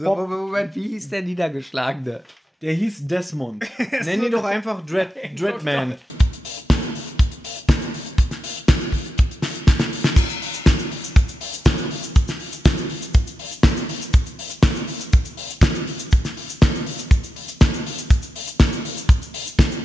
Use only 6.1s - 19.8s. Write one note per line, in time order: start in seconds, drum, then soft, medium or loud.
6.20 kick loud
6.20 closed hi-hat medium
6.33 closed hi-hat medium
6.45 open hi-hat loud
6.57 closed hi-hat medium
6.70 kick loud
6.70 snare loud
6.70 closed hi-hat medium
6.83 closed hi-hat medium
6.95 open hi-hat loud
7.07 closed hi-hat soft
7.19 kick loud
7.19 closed hi-hat loud
7.32 closed hi-hat medium
7.44 open hi-hat loud
7.57 closed hi-hat medium
7.69 kick loud
7.69 snare loud
7.69 closed hi-hat loud
7.82 closed hi-hat medium
7.94 open hi-hat loud
8.06 closed hi-hat medium
8.18 kick loud
8.18 closed hi-hat medium
8.31 snare soft
8.31 closed hi-hat medium
8.44 open hi-hat loud
8.56 closed hi-hat medium
8.68 kick loud
8.68 snare loud
8.68 closed hi-hat loud
8.81 closed hi-hat medium
8.92 kick medium
8.92 open hi-hat loud
9.06 closed hi-hat medium
9.18 kick loud
9.18 closed hi-hat medium
9.31 closed hi-hat medium
9.42 snare medium
9.42 open hi-hat loud
9.55 closed hi-hat medium
9.67 kick loud
9.67 snare medium
9.67 closed hi-hat loud
9.79 snare medium
9.79 closed hi-hat medium
9.93 open hi-hat loud
10.04 snare medium
10.04 closed hi-hat medium
10.16 kick loud
10.16 closed hi-hat medium
10.16 crash medium
10.16 cabasa medium
10.29 closed hi-hat medium
10.29 cabasa soft
10.42 open hi-hat loud
10.54 closed hi-hat medium
10.54 cabasa medium
10.66 kick loud
10.66 snare loud
10.66 closed hi-hat medium
10.66 cabasa medium
10.79 closed hi-hat medium
10.79 cabasa soft
10.91 open hi-hat loud
11.04 closed hi-hat medium
11.04 cabasa medium
11.16 kick loud
11.16 closed hi-hat medium
11.16 cabasa medium
11.28 closed hi-hat soft
11.28 cabasa soft
11.41 open hi-hat loud
11.53 closed hi-hat medium
11.53 cabasa medium
11.65 kick loud
11.65 snare loud
11.65 closed hi-hat medium
11.65 cabasa medium
11.78 closed hi-hat soft
11.78 cabasa soft
11.91 open hi-hat loud
12.03 closed hi-hat medium
12.03 cabasa medium
12.15 kick loud
12.15 closed hi-hat medium
12.15 cabasa medium
12.28 snare soft
12.28 closed hi-hat soft
12.28 cabasa medium
12.40 open hi-hat medium
12.53 closed hi-hat medium
12.53 cabasa medium
12.65 kick loud
12.65 snare loud
12.65 closed hi-hat medium
12.65 cabasa medium
12.77 closed hi-hat soft
12.77 cabasa medium
12.89 open hi-hat loud
13.02 closed hi-hat medium
13.02 cabasa medium
13.14 kick loud
13.14 closed hi-hat medium
13.14 cabasa medium
13.27 closed hi-hat medium
13.27 cabasa soft
13.39 open hi-hat loud
13.51 closed hi-hat medium
13.51 cabasa medium
13.63 kick loud
13.63 snare loud
13.63 closed hi-hat medium
13.63 cabasa medium
13.77 closed hi-hat soft
13.77 cabasa medium
13.89 open hi-hat loud
14.01 closed hi-hat medium
14.01 cabasa medium
14.13 kick loud
14.13 closed hi-hat medium
14.13 cabasa medium
14.26 closed hi-hat soft
14.26 cabasa soft
14.39 open hi-hat loud
14.50 closed hi-hat medium
14.50 cabasa medium
14.63 kick loud
14.63 snare loud
14.63 closed hi-hat medium
14.63 cabasa medium
14.75 closed hi-hat soft
14.75 cabasa soft
14.87 open hi-hat loud
15.00 closed hi-hat medium
15.00 cabasa medium
15.12 kick loud
15.12 closed hi-hat medium
15.12 cabasa medium
15.25 closed hi-hat soft
15.25 cabasa medium
15.37 open hi-hat loud
15.50 closed hi-hat medium
15.50 cabasa medium
15.61 kick loud
15.61 snare loud
15.61 closed hi-hat medium
15.61 cabasa medium
15.75 closed hi-hat soft
15.75 cabasa soft
15.87 open hi-hat medium
15.99 closed hi-hat medium
15.99 cabasa medium
16.11 kick loud
16.11 closed hi-hat medium
16.11 cabasa medium
16.25 snare soft
16.25 closed hi-hat soft
16.25 cabasa soft
16.37 open hi-hat medium
16.49 closed hi-hat medium
16.49 cabasa medium
16.62 kick loud
16.62 snare loud
16.62 closed hi-hat medium
16.62 cabasa medium
16.74 closed hi-hat soft
16.74 cabasa soft
16.86 open hi-hat loud
16.99 closed hi-hat medium
16.99 cabasa medium
17.11 kick loud
17.11 closed hi-hat medium
17.11 cabasa medium
17.24 closed hi-hat soft
17.24 cabasa medium
17.36 open hi-hat loud
17.48 closed hi-hat medium
17.48 cabasa medium
17.61 kick loud
17.61 snare loud
17.61 closed hi-hat medium
17.61 cabasa medium
17.73 closed hi-hat soft
17.73 cabasa medium
17.86 open hi-hat loud
17.98 closed hi-hat medium
17.98 cabasa medium
18.10 kick loud
18.10 closed hi-hat medium
18.10 cabasa medium
18.22 closed hi-hat medium
18.22 cabasa medium
18.36 open hi-hat loud
18.47 closed hi-hat medium
18.47 cabasa medium
18.60 kick loud
18.60 snare loud
18.60 closed hi-hat medium
18.60 cabasa medium
18.73 closed hi-hat soft
18.73 cabasa medium
18.85 open hi-hat loud
18.97 closed hi-hat medium
18.97 cabasa medium
19.09 kick loud
19.09 closed hi-hat medium
19.09 cabasa medium
19.22 closed hi-hat soft
19.22 cabasa soft
19.34 open hi-hat loud
19.46 closed hi-hat medium
19.46 cabasa medium
19.59 kick loud
19.59 snare loud
19.59 closed hi-hat medium
19.59 cabasa medium
19.71 closed hi-hat soft
19.71 cabasa soft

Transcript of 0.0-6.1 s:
So, Moment, wie hieß der Niedergeschlagene? Der hieß Desmond. Nenn ihn doch einfach Dread, Dreadman.